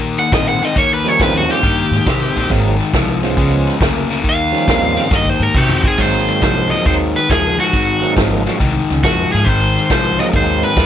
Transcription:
Already playing: A#2 D#3 A#3
0.18 F#5, snare, ride
0.32 A#2 D#3 C4 D#5, kick, snare, ride
0.49 F#5
0.62 D#3 C4 D#5, snare, ride
0.76 D#2 D#3 A#3 C#5, kick, snare, ride
0.94 B4
1.04 F3 G3 A#3 C#4 D#4, snare, ride
1.08 C#5
1.20 D#2 D#3 C4 B4, kick, snare, ride
1.37 F#4
1.48 D#3 F3 G3 A#3 C4 C#4 F4 G4, snare, ride
1.63 G2 D#3 A#3, kick, ride
1.91 G#2, snare, ride
2.06 C3 D#3 C4, kick, snare, ride
2.36 A#1 D#3 C4, snare, ride
2.50 G#1 G#2 D#3 F#3 G#3 A#3 C4 D#4, kick, snare, ride
2.80 snare, ride
2.94 C2 G#2 F3, kick, snare, ride
3.22 G#2 F3 G#3 B3 C#4 F4, snare, ride
3.37 C#2 C#3 G#3, kick, ride
3.67 snare, ride
3.81 D2 C#3 A#3, kick, snare, ride
4.10 C#3 A#3, snare, ride
4.23 D#2 D#3 A#3, kick, ride
4.29 F5
4.52 F3 G3 A#3 C#4 D#4, snare, ride
4.68 D#2 D#3 C4, kick, snare, ride
4.97 D#3 C4, snare, ride
5.10 G2 D#3 A#3, kick, snare
5.16 D#5
5.25 kick
5.30 C5
5.40 G#2 A#4
5.55 C3 D#3 C4 F#4 G4, kick
5.69 floor tom
5.84 D#3 C4 G#4, kick
5.98 G#1 G#2 D#3 F#3 G#3 A#3 C4 D#4 C5, kick, snare, crash
6.28 snare, ride
6.41 C2 G#2 F3 C5, kick, snare, ride
6.70 G#2 F3 D#5, snare, ride
6.85 D#2 G#2 D#3 C5, kick, snare, ride
7.16 B4, snare, ride
7.29 D#2 G#2 F3 G#4, kick, snare, ride
7.58 G#2 F3 F#4, snare, ride
7.72 G#1 G#2 D#3, kick, snare, ride
8.01 F#3 G#3 A#3 C4 D#4, snare, ride
8.16 G#1 G#2 F3, kick, snare, ride
8.46 G#2 F3 F#3 G#3 A#3 C4 F#4, snare, ride
8.60 C2 G#2 D#3, kick, ride
8.90 C#2, snare, ride
9.04 F2 G#2 F3 F#4, kick, snare, ride
9.32 G#2 F3 G#4, snare, ride
9.44 G#1 G#2 D#3 C5, kick, ride
9.75 snare, ride
9.90 C2 G#2 F3 C5, kick, snare, ride
10.19 G#2 F3 F#3 G#3 A#3 C4 D#4 D#5, snare, ride
10.33 D#2 G#2 D#3 C5, kick, ride
10.63 B4, snare, ride
10.77 D#2 G#2 F3, kick, snare, ride

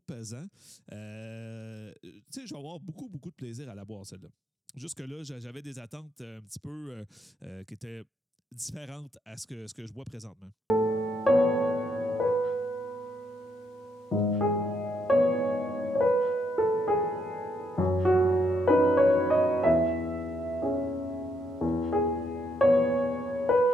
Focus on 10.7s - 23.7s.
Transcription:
Already playing: A2 A4
11.26 B3 C#5
12.20 B4
14.11 G#2
14.41 G#4
15.10 B3 C#5
15.95 C#5
16.01 B4
16.58 A4
16.88 G#4
17.78 F#2
18.05 F#4
18.67 C#4 D#4 B4
18.97 C#5
19.30 D#5
19.63 E2 E5
20.62 C#4 G#4
21.61 E2
21.93 G#4
22.61 B3 C#5
23.49 B4

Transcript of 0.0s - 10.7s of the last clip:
pesant. Euh, tu sais, je vais avoir beaucoup, beaucoup de plaisir à la boire, celle-là. Jusque-là, j'avais des attentes un petit peu euh, euh, qui étaient différentes à ce que, ce que je bois présentement.